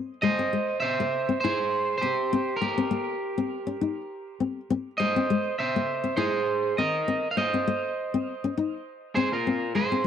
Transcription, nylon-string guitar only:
Already playing: C4
0.23 G#3
0.39 C4
0.53 G#3
1.00 A#3
1.29 C4
1.44 E4
2.02 C4
2.33 C4
2.62 A#3
2.78 C4
2.91 A#3
3.38 C4
3.67 C#4
3.81 D#4
4.40 C4
4.70 C4
5.00 G#3
5.16 C4
5.30 G#3
5.76 A#3
6.04 C4
6.17 E4
6.78 C4
7.08 C4
7.37 A#3
7.54 C4
7.67 A#3
8.14 C4
8.44 C#4
8.57 D#4
9.17 C4
9.47 C4
9.75 G#3
9.92 C4

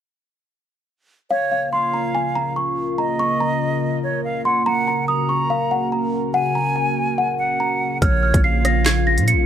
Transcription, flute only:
1.31 C#5
1.72 F5
2.99 D#5
4.04 C#5
4.24 F5
4.45 F#5
4.66 F#5
5.08 A#5
6.34 G#5
7.39 F#5
8.02 C#5
8.44 F5

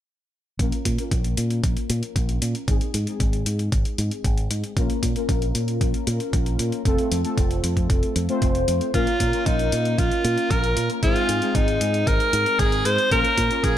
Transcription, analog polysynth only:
0.59 A#3 C#4 F4 A#4
0.98 A#3 C#4 F4 A#4
2.68 G#3 C4 D#4 G#4
3.07 G#3 C4 D#4 G#4
4.77 A#3 C#4 F4 A#4
5.16 A#3 C#4 F4 A#4
6.85 A3 C4 F4 A4
7.24 A3 C4 F4 A4
8.29 A3 C4 F4 C5
8.94 A#3 C#4 F4 A#4
9.33 A#3 C#4 F4 A#4
11.03 G#3 C4 D#4 G#4
11.42 G#3 C4 D#4 G#4
13.11 A#3 C#4 F4 A#4
13.51 A#3 C#4 F4 A#4

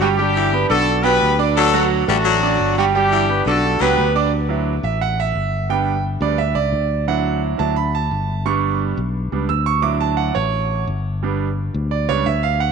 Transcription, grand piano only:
0.01 G3 G4 G5
0.19 G3 G4 G5
0.53 B3 B4 B5
0.69 D4 D5 D6
1.03 B3 B4 G5
1.39 D4 D5 D6
1.74 F#3 F#4 F#5
2.08 A3 A4 A5
2.43 D4 D5 D6
2.78 G3 G4 G5
2.95 G3 G4 G5
3.30 B3 B4 B5
3.47 D4 D5 D6
3.82 B3 B4 G5
4.15 D4 D5 D6
4.49 F#3 D4 E4
4.84 E5
5.01 F#5
5.20 E5
5.69 G3 B3 D4 G5
6.21 G3 B3 D4 D5
6.38 E5
6.55 D5
7.08 F#3 D4 E4 F#5
7.58 F#3 D4 E4 A5
7.76 B5
7.95 A5
8.46 G3 B3 D4 C#6
9.32 G3 B3 D4
9.49 E6
9.66 C#6
9.82 F#3 D4 E4 D6
10.01 A5
10.17 F#5
10.35 C#5
11.23 G3 B3 D4
11.91 D5
12.09 G3 B3 D4 C#5
12.26 E5
12.43 F5
12.60 F#5

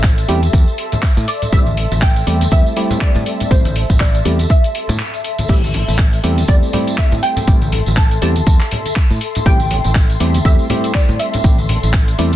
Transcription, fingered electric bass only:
Already playing: A1
0.29 E2
0.53 E2
1.17 A2
1.53 A1
1.92 A1
2.27 E2
2.52 E2
3.16 A2
3.51 A1
3.90 A1
4.25 E2
4.89 A2
5.49 A1
5.88 A1
6.24 E2
6.48 E2
7.12 A2
7.48 A1
7.87 A1
8.22 E2
8.47 E2
9.11 A2
9.46 A1
9.85 A1
10.20 E2
10.45 E2
11.09 A2
11.44 A1
11.83 A1
12.19 E2

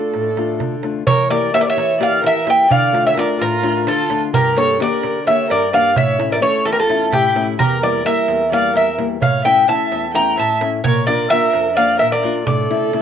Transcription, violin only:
Already playing: A4
1.08 A#4
1.31 A#4
1.55 C#5
1.61 A#4
1.68 C#5
2.01 D5
2.24 A#4
2.48 E5
2.70 D5
3.06 C#5
3.16 A#4
3.40 F4
3.88 F4
4.34 G4
4.58 A4
4.81 A#4
5.28 C#5
5.50 A#4
5.73 D5
5.97 C#5
6.32 A#4
6.43 A4
6.66 E4
6.72 G4
6.81 F4
7.13 E4
7.59 G4
7.82 A#4
8.06 A#4
8.52 D5
8.76 A#4
9.21 C#5
9.45 E5
9.68 E5
10.14 G5
10.38 E5
10.84 A#4
11.07 A#4
11.30 A#4
11.76 D5
11.99 A#4
12.11 A#4
12.45 A4

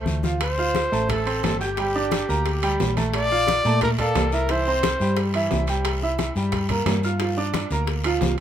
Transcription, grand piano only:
Already playing: A3 A4 C5
0.24 F3 F4 F5
0.58 F4 F5 F6
0.92 A3 A4 A5
1.26 C4 C5 C6
1.61 G4 G5 G6
1.78 G3 G4 G5
1.95 D4 D5 D6
2.29 A#3 A#4 A#5
2.63 G3 G4 G5
2.97 A3 A4 A5
3.31 F4 F5 F6
3.65 A3 A4 A5
3.99 A#3 D5 F5
4.33 E4 E5 E6
4.50 E3 E4 E5
4.67 C4 C5 C6
5.01 G3 G4 G5
5.35 E3 E4 E5
5.69 G3 G4 G5
6.03 E4 E5 E6
6.37 G3 G4 G5
6.70 A#3 A#4 A#5
7.04 F4 F5 F6
7.20 F3 F4 F5
7.37 D4 D5 D6
7.71 A#3 A#4 A#5
8.05 F3 F4 F5

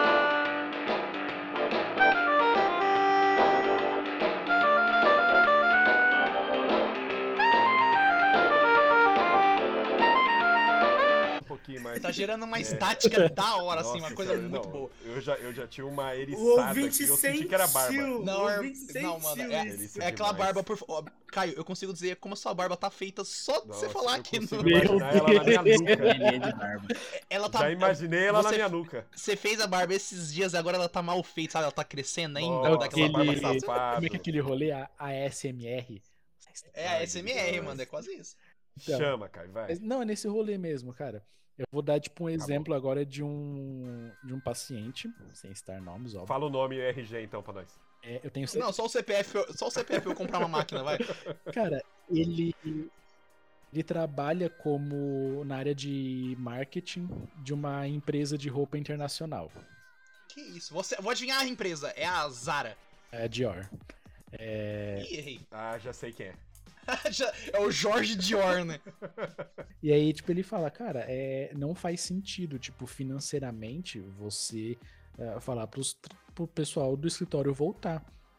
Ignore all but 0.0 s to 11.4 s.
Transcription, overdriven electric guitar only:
0.04 G2 E3
0.30 G2 D3
0.45 G2 D3
0.71 G2 D3
0.86 G2 E3
1.14 G2 D3
1.29 G2 D3
1.55 G2 D3
1.71 G2 E3
1.96 G2 D3
2.12 G2 D3
2.39 G2 D3
2.54 G2 E3
2.82 G2 D3
2.96 G2 D3
3.22 G2 D3
3.36 G2 E3
3.63 G2 D3
3.77 G2 D3
4.04 G2 D3
4.20 G2 E3
4.46 G2 D3
4.61 D3 A3
4.88 D3 A3
5.02 D3 B3
5.29 D3 A3
5.44 D3 A3
5.70 D3 A3
5.86 D3 B3
6.12 D3 A3
6.27 C3 G3
6.53 C3 G3
6.68 C3 A3
6.94 C3 G3
7.09 C3 G3
7.34 C3 G3
7.51 C3 A3
7.77 C3 G3
7.91 G2 D3
8.18 G2 D3
8.34 G2 E3
8.60 G2 D3
8.75 G2 D3
9.03 G2 D3
9.16 G2 E3
9.43 G2 D3
9.58 D3 A3
9.84 D3 A3
10.00 D3 B3
10.26 D3 A3
10.41 D3 A3
10.68 D3 A3
10.83 D3 B3
11.09 D3 A3
11.23 G2 D3

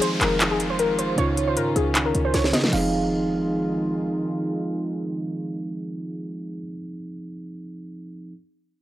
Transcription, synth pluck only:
0.01 C5
0.21 A#4
0.51 G#4
0.70 C5
0.79 A#4
0.99 C5
1.18 C#5
1.48 C5
1.57 A#4
1.76 G#4
2.06 A#4
2.25 C5
2.34 C#5
2.53 D#5
2.73 F5

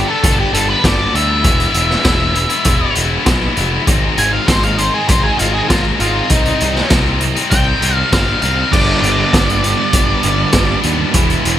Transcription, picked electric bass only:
0.24 G1
0.54 G1
0.84 G1
1.14 D2
1.45 E1
1.75 E1
2.06 E1
2.66 E1
2.97 E1
3.27 B1
3.58 F1
3.87 G#1
4.18 G#1
4.49 G#1
5.09 G#1
5.41 G#1
5.70 G#1
6.00 G#1
6.31 C2
6.62 C2
6.91 C2
7.52 C2
7.82 C2
8.13 G1
8.42 C2
8.74 G1
9.02 G1
9.34 G1
9.94 G1
10.24 G1
10.54 G1
10.84 D#2
11.15 E1
11.45 E1

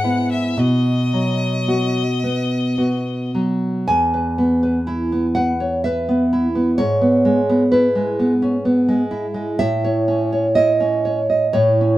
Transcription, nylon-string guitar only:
Already playing: G#2
0.04 B3 E4
0.57 B2
1.13 F#3
1.68 B3 F#4
2.24 B3
2.78 B3 F#4
3.35 F#3
3.88 E2 G#5
4.14 B4
4.38 B3
4.63 B4
4.87 E4
5.12 B3
5.35 B4 F#5
5.60 C#5
5.84 B4 E5
6.09 B3
6.33 E4
6.55 B3
6.78 G#2 C#5
7.01 B3
7.25 G#3
7.49 B3
7.72 E4 B4
7.95 G#3
8.19 B3
8.42 C#4
8.65 B3
8.88 G#3
9.11 E4
9.34 G#3
9.59 A2 E5
9.84 C#5
10.08 C#4
10.32 C#5
10.55 E4 D#5
10.80 C#4
11.05 C#5
11.30 D#5
11.53 A2 C#5
11.81 C#4

